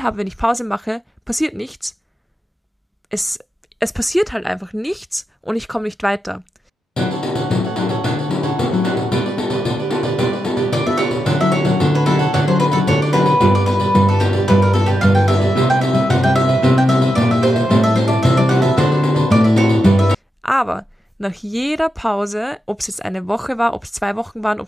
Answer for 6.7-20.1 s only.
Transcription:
6.96 D3 F#3 C#4 D4 E4 A4 C#5 F#5, pandeiro
7.11 A4 C#5 F#5, pandeiro
7.22 muted cavaquinho stroke, pandeiro
7.35 A4 C#5 F#5, pandeiro
7.50 A2 F#3 C#4 E4, pandeiro
7.64 A4 C#5 F#5, pandeiro
7.76 F#3 C#4 D4 E4 A4 C#5 F#5, pandeiro
7.89 A4 C#5 F#5, pandeiro
8.04 D3 D4 A4 C#5 F#5, pandeiro
8.19 A4 C#5 F#5, pandeiro
8.29 F#3 C#4 E4, muted cavaquinho stroke, pandeiro
8.43 A4 C#5 F#5, pandeiro
8.58 A2, pandeiro
8.72 F#3 C#4 E4 A4 C#5 F#5, pandeiro
8.84 D4 A4 C#5 F#5, pandeiro
8.96 A4 C#5 F#5, pandeiro
9.11 G3 B3 F4 G4 A4 B4 D5, pandeiro
9.26 G4 B4 D5, pandeiro
9.37 B3 F4 A4, muted cavaquinho stroke, pandeiro
9.50 G4 B4 D5, pandeiro
9.65 D3 B3 F4 A4, pandeiro
9.79 G4 B4 D5, pandeiro
9.91 B3 F4 G4 A4 B4 D5, pandeiro
10.03 G4 B4 D5, pandeiro
10.18 G3 F4 G4 B4 D5, pandeiro
10.33 G4 B4 D5, pandeiro
10.44 B3 F4 A4, muted cavaquinho stroke, pandeiro
10.56 G4 B4 D5, pandeiro
10.72 D3 D5, pandeiro
10.86 B3 F4 G4 A4 B4 D5 E5, pandeiro
10.97 F4 G4 B4 C#5 D5, pandeiro
11.09 G4 B4 D5, pandeiro
11.25 D3 F#3 C#4 D4 E4 A4 C#5 F#5, pandeiro
11.40 F#3 C#4 E4 A4 C#5 E5 F#5, pandeiro
11.52 C#5, muted cavaquinho stroke, pandeiro
11.64 F#3 C#4 E4 A4 C#5 F#5, pandeiro
11.79 A2 D3, pandeiro
11.94 A4 B4 C#5 F#5, pandeiro
12.05 F#3 C#4 D4 E4 A4 C#5 F#5, pandeiro
12.19 A4 C#5 F#5, pandeiro
12.33 D3 D4 A4 C#5 F#5, pandeiro
12.47 F#3 C#4 E4 A4 C5 C#5 F#5, pandeiro
12.58 B4, muted cavaquinho stroke, pandeiro
12.71 F#3 C#4 E4 A4 C#5 F#5, pandeiro
12.87 A2 D3 C#5, pandeiro
13.02 D5, pandeiro
13.12 F#3 C#4 D4 E4 A4 B4 C#5 F#5, pandeiro
13.25 A4 C#5 F#5, pandeiro
13.40 G2 G3 B3 F4 G4 A4 B4 D5, pandeiro
13.55 G4 B4 D5, pandeiro
13.66 B4, muted cavaquinho stroke, pandeiro
13.80 G4 B4 D5, pandeiro
13.94 G2 D3 B3 F4 A4, pandeiro
14.09 G4 A4 B4 D5, pandeiro
14.20 B3 F4 G4 A4 B4 D5, pandeiro
14.33 G4 B4 D5, pandeiro
14.48 G2 G3 F4 G4 B4 D5, pandeiro
14.62 G4 A#4 B4 D5, pandeiro
14.74 B3 F4 A4, muted cavaquinho stroke, pandeiro
14.86 G4 B4 D5, pandeiro
15.01 G2 D3 F5, pandeiro
15.15 B3 F4 A4 G5, pandeiro
15.27 F4 G4 B4 D5 E5, pandeiro
15.40 G4 B4 D5, pandeiro
15.54 C3 G3 B3 E4 G4 B4 C5 E5, pandeiro
15.69 B4 C5 E5 G5, pandeiro
15.81 E5, muted cavaquinho stroke, pandeiro
15.93 G3 B3 E4 B4 C5 E5, pandeiro
16.10 G2 C3 F#5, pandeiro
16.23 G3 B3 E4 B4 C5 E5 G5, pandeiro
16.35 G4 B4 C5 E5, pandeiro
16.48 B4 C5 E5, pandeiro
16.62 C3 G3 B3 E4 G4 B4 C5 E5, pandeiro
16.77 B4 C5 E5 G5, pandeiro
16.88 G3 B3 E4 E5, muted cavaquinho stroke, pandeiro
17.01 B4 C5 E5, pandeiro
17.15 G2 A#2 D5, pandeiro
17.30 G3 E4 E5, pandeiro
17.41 G4 B4 C5 E5, pandeiro
17.54 B4 C5 E5, pandeiro
17.69 A2 G3 C4 E4 G4 C5 E5 A5, pandeiro
17.84 C5 E5 A5, pandeiro
17.94 G3 C4 E4 C5, muted cavaquinho stroke, pandeiro
18.07 C5 D5 E5 A5, pandeiro
18.23 C3 E3 E5, pandeiro
18.37 G3 C4 E4 C5 D5 E5 A5, pandeiro
18.48 G4 C5 E5 F#5 A5, pandeiro
18.61 C4 F#4 B4 C5 E5 A5, pandeiro
18.77 D3 F#4 A4 C5 D5, pandeiro
18.91 C4 F#4 A4 B4 C5 D5, pandeiro
19.02 muted cavaquinho stroke, pandeiro
19.14 C4 F#4 A4 B4 C5 D5, pandeiro
19.30 A2 D5, pandeiro
19.44 E5, pandeiro
19.56 C4 F#4 A4 B4 C5 C#5 D5, pandeiro
19.69 A4 C5 D5, pandeiro
19.84 G2 G3 D4 E4 G4 B4 D5, pandeiro
19.98 D4 E4 G4 B4 D5 E5, pandeiro
20.09 C#5, muted cavaquinho stroke, pandeiro

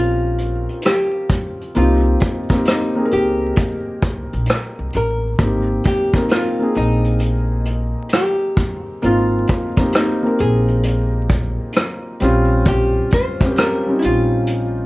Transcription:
Already playing: A#1 C4 C#4 F4 G4 A#4
0.38 closed hi-hat
0.69 closed hi-hat
0.82 G4, closed hi-hat
0.86 cross-stick
1.29 kick, cross-stick, closed hi-hat
1.61 closed hi-hat
1.74 C2 A#3 C4 D#4 F4, closed hi-hat
1.79 G4
2.20 kick, closed hi-hat
2.49 A#3 C4 D#4, kick, closed hi-hat
2.54 G4
2.65 D#4, cross-stick, closed hi-hat
2.95 A#3 C4 D#4 G#4
3.05 A#4
3.11 C#2 G4, closed hi-hat
3.56 kick, closed hi-hat
4.02 C2, kick, closed hi-hat
4.33 A#1, closed hi-hat
4.46 closed hi-hat
4.50 cross-stick
4.79 C2
4.93 A1 A#4, closed hi-hat
5.38 G#1 A#3 C4 D#4, kick, closed hi-hat
5.42 G4
5.84 G4, kick, closed hi-hat
6.14 A#3 C4 D#4 A#4, kick
6.29 F4, cross-stick, closed hi-hat
6.59 A#3 C4 D#4 G#4
6.75 A#1 D#4, closed hi-hat
7.04 closed hi-hat
7.19 closed hi-hat
7.65 closed hi-hat
8.09 closed hi-hat
8.13 G4, cross-stick
8.57 kick, closed hi-hat
9.02 G#1 A#3 C4 D#4 F4, closed hi-hat
9.47 kick, closed hi-hat
9.76 A#3 C4 D#4, kick, closed hi-hat
9.81 G4
9.92 D#4, cross-stick, closed hi-hat
10.23 A#3 C4 D#4 A#4
10.38 A#1 G#4, closed hi-hat
10.68 closed hi-hat
10.83 closed hi-hat
11.29 kick, closed hi-hat
11.72 closed hi-hat
11.77 cross-stick
12.20 A#1 G3 C4 C#4, cross-stick, closed hi-hat
12.24 F4
12.65 G4, kick, closed hi-hat
13.11 C5, kick, closed hi-hat
13.40 G3 C4 C#4, kick, closed hi-hat
13.44 G4
13.56 A#4, cross-stick, closed hi-hat
13.86 G3 C4 C#4 D#4
13.99 E4, closed hi-hat
14.04 A#1 F4
14.47 closed hi-hat

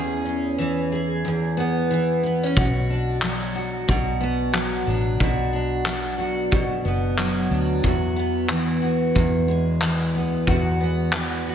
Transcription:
Already playing: E2 E3 B3 C#4 G#4
0.25 C#4
0.58 E3
0.92 G#4
1.25 E2
1.57 B3
1.90 E3
2.23 B3
2.43 C#4
2.57 B1 B2 F#4, kick
2.90 D4
3.22 F#3, clap
3.55 F#4
3.88 B1 B2, kick
4.21 B3
4.53 F#3, clap
4.87 A1 D4
5.20 B1 B2 F#4, kick
5.53 D4
5.85 F#3, clap
6.18 F#4
6.51 B2, kick
6.85 F#1 B3
7.18 F#3, clap
7.50 D2 D4
7.83 E2 F#4, kick
8.16 B3
8.49 E3, clap
8.82 F#4
9.15 E2, kick
9.48 G#3
9.82 E3, clap
10.14 D2 B3
10.47 E2 F#4, kick
10.80 B3
11.13 E3, clap
11.46 F#4

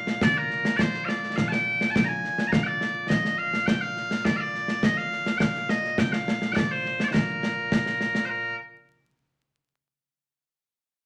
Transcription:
Already playing: A#2 F5
0.07 snare
0.21 D5, concert bass drum, snare
0.37 A#4
0.50 snare
0.65 snare
0.77 D5, concert bass drum, snare
0.81 C5
0.94 snare
1.05 D5 F5, snare
1.23 snare
1.36 F5, concert bass drum, snare
1.48 G5 A5, snare
1.81 snare
1.90 A5
1.95 G5, concert bass drum, snare
2.04 G#5 A#5
2.24 snare
2.38 snare
2.48 A#5
2.52 F5, concert bass drum, snare
2.63 D5 G5
2.81 snare
3.09 D#5, concert bass drum, snare
3.25 snare
3.38 F5
3.53 snare
3.66 G5, concert bass drum, snare
3.81 F5
3.97 snare
4.11 snare
4.25 D5, concert bass drum, snare
4.36 D5 F5
4.55 snare
4.68 snare
4.83 D#5, concert bass drum, snare
4.97 F5
5.12 snare
5.26 snare
5.38 F5 G5, concert bass drum, snare
5.55 snare
5.69 D#5, snare
5.84 snare
5.98 G5, concert bass drum, snare
6.12 F5, snare
6.28 snare
6.42 snare
6.52 D5 G5
6.57 concert bass drum, snare
6.71 C5
6.85 snare
7.00 D5, snare
7.08 C5
7.13 A#4, concert bass drum, snare
7.43 snare
7.72 concert bass drum, snare
7.86 snare
8.01 snare
8.15 snare
8.25 C5
8.29 A#4

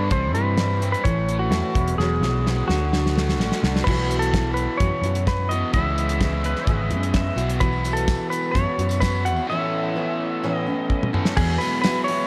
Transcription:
Already playing: G3 B3 D4 A4 B4
0.11 C2 C3 E3 G3 C4 E4 C5, kick, closed hi-hat
0.33 G2 E3 G3 C4 E4 B4, closed hi-hat
0.57 E3 G3 C4 E4, snare, closed hi-hat
0.80 G3 C4 E4, closed hi-hat
0.92 B4, closed hi-hat
1.04 A1 A2 E3 A3 C#4 E4 C#5, kick, closed hi-hat
1.29 A3, closed hi-hat
1.39 F#4
1.49 E2 E3 A3 C#4 E4, snare, closed hi-hat
1.75 E1 E2 F#3 G#3 B3 E4, kick, closed hi-hat
1.88 closed hi-hat
1.98 E1 E2 B2 F#3 G#3 B3 E4 G#4, snare
2.21 B1 E3 B3 E4, snare
2.25 F#3 G#3
2.47 F#3 G#3 B3, snare
2.51 E4
2.68 D2 D3 F#4, snare
2.72 D3 A3 D4
2.93 D3, snare
3.06 snare
3.16 A3, snare
3.29 snare
3.39 A1 D3 A3 F#4, snare
3.44 D4 F#4
3.52 snare
3.63 C2 D4, snare
3.76 snare
3.84 B1 B2 E3 B3 E4 B4, kick, crash
3.88 F#4
4.11 closed hi-hat
4.19 A4, closed hi-hat
4.34 E3 B3 E4 F#4, kick, snare, closed hi-hat
4.54 B4, closed hi-hat
4.77 F#2 B2 E3 B3 C#5, kick, closed hi-hat
4.82 E4 F#4
5.02 F#2 E4 F#4, closed hi-hat
5.07 B3
5.15 closed hi-hat
5.27 B4, kick, snare, closed hi-hat
5.49 E4 F#4 D#5, closed hi-hat
5.53 B2 E3 B3
5.73 C#2 C#3 E3 G#3 B3 C#4 E4 E5, kick, closed hi-hat
5.98 closed hi-hat
6.09 closed hi-hat
6.21 E3 G#3 B3, kick, snare, closed hi-hat
6.25 E4
6.44 B4, closed hi-hat
6.56 snare
6.67 G#1 C#3 E3 G#3 B3 E4 E5, kick, closed hi-hat
6.77 D#5
6.89 F#2 B3 E4, closed hi-hat
6.94 G#3
7.03 closed hi-hat
7.14 E5, kick, snare, closed hi-hat
7.36 B1 B2 E3 B3 E4 F#4, closed hi-hat
7.50 closed hi-hat
7.60 B2 E3 B3 E4 F#4 B4, kick, closed hi-hat, tambourine
7.72 tambourine
7.84 closed hi-hat, tambourine
7.93 A4, closed hi-hat
8.07 E3 B3 E4 F#4, kick, snare, closed hi-hat, tambourine
8.30 B4, closed hi-hat, tambourine
8.43 tambourine
8.51 F#2 B2 E3 B3 E4 C#5, kick, tambourine
8.56 F#4, closed hi-hat
8.78 F#2 B3 E4 F#4, closed hi-hat
8.89 closed hi-hat, tambourine
9.00 B2 E3 B3 E4 F#4 B4, kick, snare, closed hi-hat, tambourine
9.24 B3 E4 F#4 F#5, closed hi-hat
9.36 tambourine
9.48 A2 E3 A3 B3 C#4 E4 A4 E5
9.95 E3 B3 C#4 E4
10.43 A2 E3 B3 C#4 E4
10.53 D#5
10.67 B3 C#4 E4
10.90 kick
11.03 mid tom
11.13 A2 E3 A3 B3 C#4 E4 A4, mid tom
11.25 snare
11.37 E2 B2 E3 F#3 G#3 B3 E4 G#4, kick, crash
11.58 F#3 G#3 B3 E4 B4, open hi-hat, tambourine
11.63 E2 B2
11.82 E3 F#3 G#3 B4, snare, open hi-hat, tambourine
11.86 B3 E4
12.04 C#5, open hi-hat
12.08 F#3 G#3 B3 E4

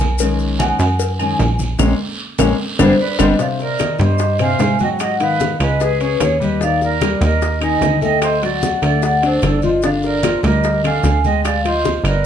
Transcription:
Already playing: B1 A#4
0.00 cowbell, high conga, short guiro
0.18 D#3 G#3 C#4, cowbell, high conga, low agogo, long guiro, maracas
0.39 high conga, maracas
0.59 F#5, cowbell, high conga, low timbale, low agogo, short guiro, claves, maracas
0.79 F#2, cowbell, high conga, low agogo, short guiro, maracas
0.99 cowbell, high conga, long guiro, maracas
1.19 D#3 G#3 C#4 G#5, high conga, low agogo, claves, maracas
1.39 A#1, cowbell, high conga, low timbale, short guiro, maracas
1.59 high conga, short guiro, maracas
1.79 A#1 G#3 A#3 C#4, cowbell, high conga, high timbale, long guiro, claves, maracas
2.38 A#1 G#3 A#3 C#4, cowbell, high conga, high timbale, long guiro, claves, maracas
2.79 G1 G3 B3 D4 G#4 C5, cowbell, high conga, high timbale, claves, maracas
3.00 B4 D5
3.19 G1 G3 B3 D4 C5 D#5, cowbell, high conga, high timbale, long guiro, claves, maracas
3.39 C3 C4 D5 F5, high bongo, long guiro, maracas
3.59 A#4 D5, high bongo, high conga, maracas
3.79 D#3 D#4, high bongo, high conga, high timbale, short guiro, claves, maracas
3.99 G2 G3 G4 C5 D#5, high conga, high timbale, short guiro, maracas
4.18 high bongo, high conga, long guiro, maracas
4.39 C3 C4 F5 G#5, high bongo, high timbale, claves, maracas
4.59 G#2, high bongo, low bongo, high conga, high timbale, low timbale, short guiro, maracas
4.79 F#3 F#4 G5, high conga, short guiro, maracas
4.83 D#5
4.99 D#5 F#5, high bongo, high conga, high timbale, long guiro, claves, maracas
5.20 D#3 D#4 B4 F5, high bongo, high conga, high timbale, maracas
5.40 high bongo, high conga, short guiro, maracas
5.60 C#2 G#3 G#4 B4 D#5, high timbale, short guiro, claves, maracas
5.80 G#4 B4, high bongo, high conga, long guiro, maracas
6.01 C#4 G#4 B4 C#5, high bongo, high conga, high timbale, maracas
6.20 D#2 G#4 C#5, high bongo, low bongo, high conga, high timbale, short guiro, claves, maracas
6.40 G3 G4 B4 D#5, high conga, short guiro, maracas
6.60 D#3 D#4 D5 F5, high bongo, high conga, long guiro, maracas
6.81 A#4 D5, high bongo, high conga, maracas
7.01 G3 G4, high bongo, high conga, high timbale, short guiro, claves, maracas
7.21 D#2 A#3 A#4 D#5, high conga, high timbale, short guiro, maracas
7.42 high bongo, high conga, long guiro, maracas
7.61 D#3 D#4 D#5 G#5, high bongo, high conga, high timbale, claves, maracas
7.81 D2, high bongo, low bongo, high conga, high timbale, low timbale, short guiro, maracas
8.01 A3 A4 D#5 G5, high conga, short guiro, maracas
8.21 C5 D#5, high bongo, high conga, high timbale, long guiro, claves, maracas
8.42 F#3 F#4 D5 F#5, high bongo, high conga, high timbale, maracas
8.62 high bongo, high conga, short guiro, maracas
8.82 D2 A3 A4 D5 F#5, high conga, high timbale, short guiro, claves, maracas
9.02 D5 F#5, high bongo, high conga, long guiro, maracas
9.22 D4 A4 C5 D5, high bongo, high conga, high timbale, maracas
9.42 G1 A4 D5, high bongo, low bongo, high conga, high timbale, low timbale, short guiro, claves, maracas
9.62 F3 F4 C5 D#5, high conga, short guiro, maracas
9.82 D3 D4 D5 F5, high bongo, high conga, long guiro, maracas
10.03 A#4 D5, high bongo, high conga, maracas
10.23 F3 F4, high bongo, high conga, high timbale, short guiro, claves, maracas
10.43 D2 G3 G4 A#4 D#5, high conga, high timbale, short guiro, maracas
10.64 high bongo, high conga, long guiro, maracas
10.84 D3 D4 F5 G#5, high bongo, high conga, high timbale, claves, maracas
11.03 D2, high bongo, low bongo, high conga, high timbale, short guiro, maracas
11.24 G#3 G#4 D#5 G5, high conga, short guiro, maracas
11.44 D5 F5, high bongo, high conga, high timbale, long guiro, claves, maracas
11.65 F3 F4 C5 D#5, high bongo, high conga, high timbale, maracas
11.85 high bongo, high conga, short guiro, maracas
12.04 G1 B3 A#4 B4 D5, high timbale, short guiro, claves, maracas

